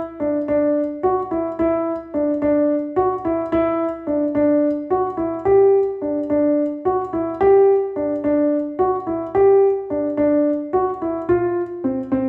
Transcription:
0.20 D4
0.48 D4
1.03 F#4
1.31 E4
1.59 E4
2.14 D4
2.42 D4
2.96 F#4
3.25 E4
3.52 E4
4.07 D4
4.35 D4
4.90 F#4
5.17 E4
5.45 G4
6.02 D4
6.30 D4
6.85 F#4
7.13 E4
7.41 G4
7.96 D4
8.24 D4
8.79 F#4
9.07 E4
9.35 G4
9.90 D4
10.17 D4
10.73 F#4
11.02 E4
11.29 F4
11.84 C4
12.12 C4

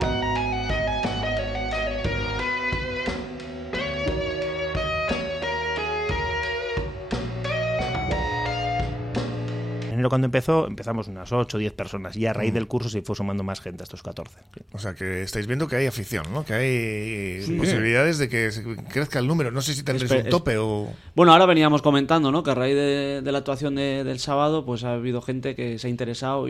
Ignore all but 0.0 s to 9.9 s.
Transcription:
0.00 G#1 B3 F#4 D#5 F#5 A#5, kick, ride
0.05 B3 F#4
0.23 A#5
0.35 G#5, ride
0.52 F#5
0.69 D#5, kick, snare, ride
0.87 G#5
1.03 G#1 F#5, snare, ride
1.23 D#5
1.36 C#5, ride
1.55 F#5
1.71 D#5, snare, ride
1.87 C#5
2.04 G#1 A#4, kick, ride
2.39 B4, ride
2.72 kick, ride
3.06 D#2, snare, ride
3.39 ride
3.74 D2 C#5, ride
4.06 D#2 D#4 F#4 A#4 C#5, kick, ride
4.42 ride
4.75 D#5, kick, snare, ride
5.09 D#2 C#5, snare, ride
5.42 A#4, ride
5.76 G#4, ride
6.09 D#2 A#4, kick, ride
6.43 ride
6.77 kick, ride
7.11 A#1, snare, ride
7.44 D#5, ride
7.79 B1 F#5, snare
7.95 floor tom
8.08 D4 F4 G#4 B4 D5 A#5, kick, ride, crash
8.12 A#1 G#4
8.46 F5, ride
8.79 kick, snare, ride
9.13 A#1, snare, ride
9.48 ride
9.82 ride

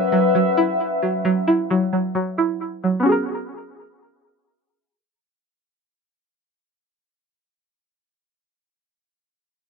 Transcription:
Already playing: F#3 C#4 E4 B4 E5 F#5
0.12 F#3
0.35 F#3
0.57 E4
1.03 F#3
1.25 F#3
1.48 E4
1.71 F#3
1.93 F#3
2.15 F#3
2.38 E4
2.84 F#3
3.00 B3 C#4
3.06 F#4 G#4
3.12 A#4

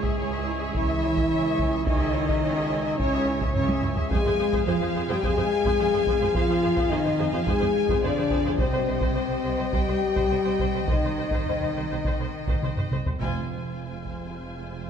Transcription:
Already playing: C#2 G#2 G#3 G#4
0.02 G#4 E5 C#6, taiko
0.17 C#2 E4 C#5 G#5
0.31 G#4 E5 C#6
0.45 E4 C#5 G#5
0.60 G#4 E5 C#6
0.74 C#2 E3 E4 C#5 E5 G#5, taiko
0.89 G#4 E5 C#6
1.03 E4 C#5 G#5
1.16 G#4 E5 C#6, taiko
1.30 C#2 E4 C#5 G#5
1.44 G#4 E5 C#6
1.57 E4 C#5 G#5, taiko
1.71 G#4 E5 C#6
1.85 C#2 D#3 D#4 E4 C#5 D#5 G#5, taiko
1.99 G#4 E5 C#6
2.13 E4 C#5 G#5
2.27 G#4 E5 C#6, taiko
2.41 C#2 E4 C#5 G#5
2.55 G#4 E5 C#6
2.70 E4 C#5 G#5
2.83 G#4 E5 C#6
2.98 C#2 C#3 C#4 E4 C#5 G#5, taiko
3.13 G#4 E5 C#6
3.26 E4 C#5 G#5
3.40 G#4 E5 C#6, taiko
3.54 C#2 C#3 C#4 E4 C#5 G#5, taiko low-mid
3.69 G#4 E5 C#6, taiko high
3.82 E4 C#5 G#5, taiko low-mid
3.97 G#4 E5 C#6, taiko low
4.10 F2 G#3 G#4 C5 F5 G#5, taiko
4.25 F2 G#4 C5
4.39 F2 G#4 C5
4.52 F2 G#4 C5, taiko
4.67 F2 F3 F4 G#4 C5 F5
4.81 F2 G#4 C5
4.95 F2 G#4 C5
5.09 F2 G3 G4 G#4 C5 G5
5.23 F2 G#3 G#4 C5 G#5, taiko
5.37 F2 G#4 C5
5.65 F2 G#4 C5, taiko
5.79 F2 G#4 C5
5.93 F2 G#4 C5
6.07 F2 G#4 C5, taiko
6.21 F2 G#4 C5
6.35 F2 F3 F4 G#4 C5 F5, taiko
6.49 F2 G#4 C5
6.63 F2 G#4 C5
6.76 F2 G#4 C5, taiko
6.90 F2 D#3 D#4 G#4 C5 D#5
7.04 F2 G#4 C5
7.18 F2 G#4 C5
7.32 F2 F3 F4 G#4 C5 F5
7.46 F2 G#3 G#4 C5 G#5, taiko
7.60 F2 G#4 C5
7.89 F2 G#4 C5, taiko
8.03 F2 D3 D4 G#4 C5 D5
8.16 F2 G#4 C5
8.30 F2 G#4 C5, taiko
8.45 F2 G#4 C5
8.58 C2 C3 C4 C5 D#5 G5, taiko
8.73 C2 C5
8.88 C2 C5
9.01 C2 C5, taiko
9.16 C2 C5
9.30 C2 C5
9.43 C2 C5
9.58 C2 C5
9.72 C2 G3 G4 C5 G5, taiko
9.88 C2 C5
10.16 C2 C5, taiko
10.30 C2 C5
10.45 C2 C5
10.59 C2 C5, taiko
10.74 C2 C5
10.88 C2 D#3 D#4 C5 D#5, taiko
11.03 C2 C5
11.18 C2 C5
11.31 C2 C5, taiko
11.46 C2 C5, taiko low
11.60 C2 C5, taiko low
11.76 C2 C5
11.90 C2 C5
12.04 C2 C5, taiko
12.19 C2 C5
12.48 C2 C5, taiko
12.62 C2 C5, taiko mid
12.77 C2 C5, taiko low-mid
12.91 C2 C5, taiko mid
13.05 C2 C5, taiko low
13.20 F1 F2 G#3 C4 F4 C5 G#5, taiko
14.05 taiko

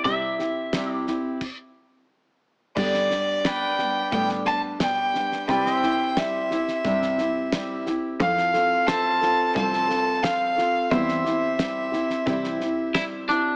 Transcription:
0.04 C3 G3 C4 E4 G4 E5, kick, snare
0.39 C4 E4 G4, snare
0.73 C3 G3 C4 E4 G4, kick, snare, hi-hat pedal
0.93 D5
1.07 C4 E4 G4, snare
1.41 kick, crash
2.76 G2 D3 G3 B3 D4 G4 D5, kick, snare, crash
2.94 snare
3.10 G3 B3 D4 G4, snare
3.44 G3 B3 D4 G4 B4 D5 G5, kick, snare, hi-hat pedal
3.79 G3 B3 D4 G4, snare
4.12 G2 A2 D3 G3 B3 D4 G4 G5, kick, snare
4.29 snare
4.45 G3 B3 D4 G4 A5, snare
4.79 B2 G3 B3 D4 G4 G5, kick, snare, hi-hat pedal
5.14 G3 B3 D4 G4, snare
5.32 snare
5.48 C3 G3 C4 E4 G4 B4 D5 G5, kick, snare
5.66 C5, snare
5.75 E5
5.82 C4 E4 G4, snare
6.16 G3 C4 E4 G4 E5, kick, snare, hi-hat pedal
6.51 C4 E4 G4, snare
6.68 snare
6.85 G2 C3 G3 C4 E4 G4, kick, snare
7.02 snare
7.18 C4 E4 G4, snare
7.52 G3 C4 E4 G4, kick, snare, hi-hat pedal
7.86 C4 E4 G4, snare
8.20 F2 F3 C4 F4 A4 F5, kick, snare
8.38 snare
8.54 C4 F4 A4, snare
8.87 F3 C4 F4 A4 C5 E5 A5, kick, snare, hi-hat pedal
9.09 F5
9.20 C4 F4 A4, snare
9.55 C2 F3 C4 F4 A4 A5, kick, snare
9.73 snare
9.88 C4 F4 A4, snare
10.22 F3 C4 F4 A4 F5, kick, snare, hi-hat pedal
10.56 C4 F4 A4, snare
10.90 E2 E3 G3 C4 E4 G4 C5 E5, kick, snare
11.08 snare
11.24 C4 E4 G4, snare
11.58 G3 C4 E4 G4, kick, snare, hi-hat pedal
11.92 C4 E4 G4, snare
12.10 snare
12.26 C3 E3 G3 C4 E4 G4, kick, snare
12.44 snare
12.59 C4 E4 G4, snare
12.94 G3 C4 E4 G4, kick, snare, hi-hat pedal
13.28 C4 D4 E4 G4, snare

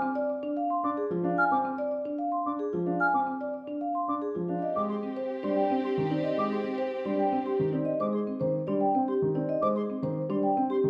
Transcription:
0.02 C4
0.15 D5
0.30 D5
0.43 D4
0.57 F5
0.70 C6
0.84 D4 D6
0.97 G#4
1.10 F3 F4
1.24 D4 F5
1.38 G#5 F6
1.51 C4 D6
1.65 C4
1.78 D5
1.91 D5
2.05 D4
2.18 F5
2.32 C6
2.46 D4 D6
2.59 G#4
2.73 F3 F4
2.86 D4 F5
3.00 G#5 F6
3.14 C4 D6
3.27 C4
3.41 D5
3.54 D5
3.67 D4
3.81 F5
3.95 C6
4.08 D4 D6
4.22 G#4
4.35 F3 F4
4.49 D4 F5
4.62 C4 G4 D#5
4.75 G#3 D6
4.89 G#4 C6
5.03 C4
5.16 C5
5.43 G3 D4 D5 C6
5.56 G5
5.70 C4
5.84 G4 C6
5.98 D#3
6.10 C4 D#4 D5
6.24 D#5
6.37 G#3 D6
6.51 G#4 C6
6.64 C4
6.78 C5
7.05 G3 D4 D5 C6
7.19 G5
7.32 C4
7.46 G4 C6
7.59 D#3
7.73 C4 D#4 D5
7.85 D#5
8.00 G#3 C5 D6
8.13 G#4 C6
8.27 C4
8.40 D#3 C5
8.67 G3 D4 D5 C6
8.81 G5
8.95 C4
9.08 G4 C6
9.22 D#3
9.35 C4 D#4 D5
9.49 D#5
9.61 G#3 C5 D6
9.75 G#4 C6
9.90 C4
10.03 D#3 C5
10.29 G3 D4 D5 C6
10.43 G5
10.57 C4
10.70 G4 C6
10.84 D#3

